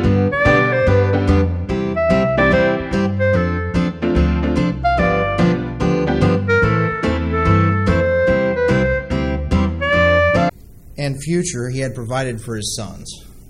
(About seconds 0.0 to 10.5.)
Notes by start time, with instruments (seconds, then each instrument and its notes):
0.03 upright bass G2, steel-string acoustic guitar D3 G3 B3 D4 G4
0.32 clarinet D5, muted upright bass stroke
0.45 upright bass B2, honky-tonk piano D3 G3 B3 D4 G4, steel-string acoustic guitar D3 G3 B3 D4 G4
0.73 clarinet C5
0.86 upright bass G2, steel-string acoustic guitar D3 G3 B3 D4 G4, clarinet B4
1.13 honky-tonk piano D3 G3 B3 D4 G4
1.27 upright bass F2, steel-string acoustic guitar D3 G3 B3 D4 G4
1.69 upright bass E2, steel-string acoustic guitar C3 G3 C4 E4 G4
1.96 clarinet E5
2.09 upright bass C2, steel-string acoustic guitar C3 G3 C4 E4 G4
2.37 honky-tonk piano E3 G3 C4 E4 G4, clarinet D5
2.50 upright bass E2, steel-string acoustic guitar C3 G3 C4 E4 G4, clarinet C5
2.79 muted upright bass stroke
2.91 upright bass G2, steel-string acoustic guitar C3 G3 C4 E4 G4
3.20 clarinet C5
3.33 upright bass F2, steel-string acoustic guitar F3 C4 D4 A4, clarinet A4
3.74 upright bass E2, steel-string acoustic guitar F3 C4 D4 A4
4.02 honky-tonk piano F3 A3 C4 D4 F4
4.15 upright bass D2, steel-string acoustic guitar F3 C4 D4 A4
4.43 honky-tonk piano F3 A3 C4 D4 F4
4.56 upright bass C2, steel-string acoustic guitar F3 C4 D4 A4
4.84 clarinet F5
4.97 upright bass G1, steel-string acoustic guitar D3 F3 B3 D4 G4, clarinet D5
5.38 upright bass B1, steel-string acoustic guitar D3 F3 B3 D4 G4, honky-tonk piano F3 G3 B3 D4 F4
5.80 upright bass D2, steel-string acoustic guitar D3 F3 B3 D4 G4
6.07 honky-tonk piano F3 G3 B3 D4 G4
6.21 upright bass G2, steel-string acoustic guitar D3 F3 B3 D4 G4
6.49 clarinet A#4
6.62 upright bass A2, steel-string acoustic guitar E3 A3 C4 E4 A4, clarinet A4
6.90 muted upright bass stroke
7.03 upright bass E2, honky-tonk piano E3 A3 C4 E4 A4, steel-string acoustic guitar E3 A3 C4 E4 A4
7.32 clarinet A4
7.45 upright bass G2, steel-string acoustic guitar E3 A3 C4 E4 A4
7.86 upright bass F2, steel-string acoustic guitar E3 A3 C4 E4 A4, clarinet C5
8.27 upright bass E2, steel-string acoustic guitar C3 G3 C4 E4 G4
8.56 clarinet B4
8.68 upright bass C2, steel-string acoustic guitar C3 G3 C4 E4 G4, clarinet C5
8.97 muted upright bass stroke
9.10 upright bass D2, steel-string acoustic guitar C3 G3 C4 E4 G4
9.51 upright bass E2, steel-string acoustic guitar C3 G3 C4 E4 G4
9.82 clarinet D5
9.93 upright bass F2, steel-string acoustic guitar F3 C4 D4 A4
10.33 upright bass D2, steel-string acoustic guitar F3 C4 D4 A4, clarinet F5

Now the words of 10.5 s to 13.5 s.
and future he had provided for his sons.